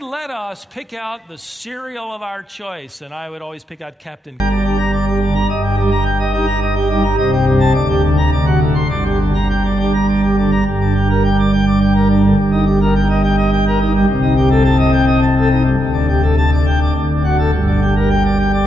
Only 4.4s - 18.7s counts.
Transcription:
4.40 5.45 G1 medium
4.40 5.45 G2 medium
4.50 4.63 D5 medium
4.64 4.77 D4 medium
4.64 4.77 G4 medium
4.79 4.91 A#5 medium
4.92 5.05 D5 medium
5.07 5.19 G4 medium
5.21 5.33 D3 medium
5.21 5.33 D4 medium
5.35 5.47 A#5 medium
5.49 7.15 G1 medium
5.49 7.14 G2 medium
5.49 5.62 D#5 medium
5.63 5.76 G4 medium
5.77 5.90 G3 medium
5.91 6.04 A#5 loud
6.06 6.18 G5 medium
6.19 6.32 D#5 medium
6.33 6.46 D#4 medium
6.33 6.46 G4 medium
6.47 6.60 A#5 medium
6.62 6.74 D#5 medium
6.76 6.88 G4 medium
6.90 7.02 G3 medium
6.90 7.03 D#4 medium
7.04 7.16 A#5 medium
7.18 7.73 C1 loud
7.18 7.73 C2 loud
7.18 7.31 D#5 medium
7.32 7.45 G4 medium
7.47 7.59 G2 medium
7.60 7.72 A5 loud
7.74 8.30 D1 loud
7.74 8.30 D2 loud
7.74 7.87 D5 medium
7.89 8.02 G4 medium
8.04 8.16 D3 medium
8.18 8.30 A#5 loud
8.32 8.89 D1 medium
8.32 8.89 D2 medium
8.32 8.45 D5 medium
8.46 8.59 F#4 medium
8.60 8.74 A2 medium
8.75 8.88 C6 medium
8.90 10.62 G1 medium
8.90 10.62 G2 medium
8.90 9.04 D5 medium
9.05 9.19 G4 medium
9.20 9.33 D3 medium
9.35 9.48 A#5 medium
9.50 9.63 G5 medium
9.65 9.78 D5 soft
9.79 9.92 D4 medium
9.79 9.92 G4 medium
9.94 10.07 A#5 medium
10.08 10.21 D5 medium
10.23 10.36 G4 medium
10.38 10.51 D3 medium
10.38 10.51 D4 medium
10.52 10.64 A#5 medium
10.66 12.33 G1 medium
10.66 12.33 G2 medium
10.81 10.94 D4 medium
10.95 11.08 G4 medium
11.10 11.23 A#4 medium
11.24 11.37 G5 medium
11.39 11.51 D5 medium
11.53 11.65 G5 medium
11.67 11.79 D5 medium
11.81 11.94 G5 medium
11.95 12.08 A#4 medium
12.10 12.22 D4 medium
12.24 12.36 D3 medium
12.38 14.04 G1 medium
12.38 14.04 G2 medium
12.52 12.65 D#4 medium
12.67 12.79 G4 medium
12.81 12.94 A#4 medium
12.96 13.08 G5 loud
13.09 13.22 D#5 medium
13.24 13.36 G5 medium
13.38 13.50 D#5 medium
13.53 13.64 G5 medium
13.67 13.79 A#4 medium
13.80 13.92 D#4 medium
13.94 14.06 G3 medium
14.08 15.75 C1 loud
14.08 15.75 C2 loud
14.22 14.34 D#4 medium
14.37 14.49 G4 medium
14.51 14.63 A4 medium
14.65 14.77 A5 loud
14.79 14.91 D#5 medium
14.93 15.05 G5 loud
15.07 15.20 D#5 medium
15.22 15.34 A5 medium
15.36 15.49 A4 medium
15.50 15.63 D#4 medium
15.64 15.77 G2 medium
15.79 16.92 D1 medium
15.79 16.92 D2 medium
15.93 16.06 D4 medium
16.09 16.21 G4 medium
16.23 16.35 A4 medium
16.37 16.50 A5 medium
16.52 16.65 D5 medium
16.67 16.79 G5 medium
16.81 16.93 D5 medium
16.95 17.52 D1 medium
16.95 17.52 D2 medium
17.10 17.23 D4 medium
17.24 17.37 F#4 medium
17.39 17.51 A4 medium
17.52 18.66 G1 medium
17.52 18.66 G2 medium
17.67 17.80 D4 medium
17.81 17.94 G4 medium
17.96 18.09 A#4 medium
18.10 18.23 G5 medium
18.25 18.38 D5 medium
18.39 18.52 G5 medium
18.53 18.66 D5 medium

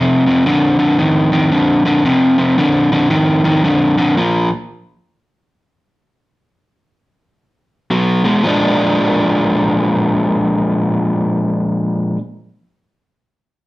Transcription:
0.00 0.23 F2 medium
0.00 0.23 C3 medium
0.26 0.44 F2 medium
0.26 0.44 C3 medium
0.46 0.76 F2 medium
0.46 0.76 D3 medium
0.79 0.97 F2 medium
0.79 0.97 D3 medium
0.98 1.29 F2 medium
0.98 1.29 D#3 medium
1.32 1.50 F2 medium
1.32 1.50 D#3 medium
1.52 1.82 F2 medium
1.52 1.83 D3 medium
1.85 2.03 F2 medium
1.85 2.03 D3 medium
2.05 2.36 F2 medium
2.05 2.36 C3 medium
2.38 2.56 F2 medium
2.38 2.56 C3 medium
2.58 2.89 F2 medium
2.58 2.89 D3 medium
2.92 3.09 F2 medium
2.92 3.10 D3 medium
3.10 3.41 F2 medium
3.10 3.42 D#3 medium
3.44 3.62 F2 medium
3.44 3.63 D#3 medium
3.64 3.95 F2 medium
3.64 3.95 D3 medium
3.98 4.16 F2 medium
3.98 4.16 D3 medium
4.17 4.48 A#2 medium
4.17 4.48 F3 loud
7.90 8.22 B2 medium
7.90 8.22 F#3 medium
8.24 8.42 B2 medium
8.24 8.43 G#3 medium
8.43 12.16 A#2 medium
8.43 12.17 F3 loud
8.43 12.18 G#3 loud
8.47 12.20 D4 loud

